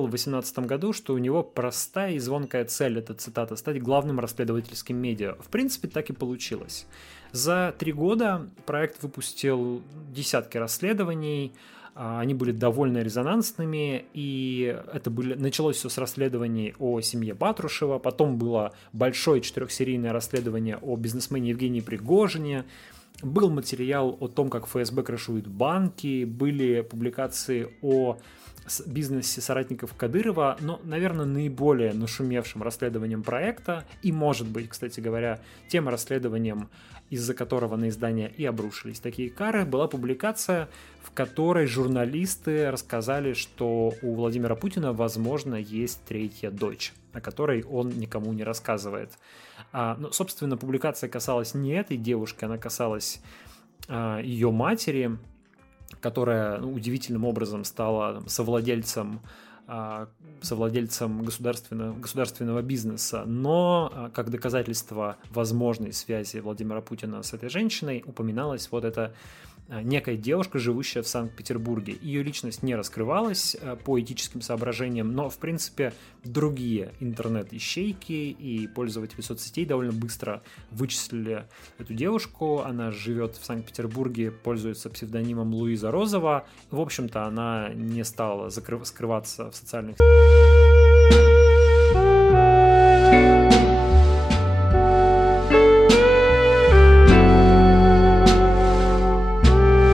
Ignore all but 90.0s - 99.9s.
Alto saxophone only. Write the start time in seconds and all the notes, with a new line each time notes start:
Already playing: A#4
91.94 G4
92.33 F#4
94.74 F#4
95.54 A4
95.92 B4
96.72 G4
97.11 F#4
99.47 G4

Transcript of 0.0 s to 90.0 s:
в 2018 году, что у него простая и звонкая цель, это цитата, стать главным расследовательским медиа. В принципе, так и получилось. За три года проект выпустил десятки расследований, они были довольно резонансными, и это были, началось все с расследований о семье Патрушева, потом было большое четырехсерийное расследование о бизнесмене Евгении Пригожине, был материал о том, как ФСБ крышует банки, были публикации о бизнесе соратников Кадырова, но, наверное, наиболее нашумевшим расследованием проекта и, может быть, кстати говоря, тем расследованием, из-за которого на издание и обрушились такие кары, была публикация, в которой журналисты рассказали, что у Владимира Путина, возможно, есть третья дочь, о которой он никому не рассказывает. А, ну, собственно, публикация касалась не этой девушки, она касалась а, ее матери, которая ну, удивительным образом стала совладельцем а, совладельцем государственного, государственного бизнеса, но а, как доказательство возможной связи Владимира Путина с этой женщиной упоминалась вот эта а, некая девушка, живущая в Санкт-Петербурге. Ее личность не раскрывалась а, по этическим соображениям, но, в принципе, другие интернет-ищейки и пользователи соцсетей довольно быстро вычислили эту девушку. Она живет в Санкт-Петербурге, пользуется псевдонимом Луиза Розова. В общем-то, она не стала закрыв- скрываться в социальных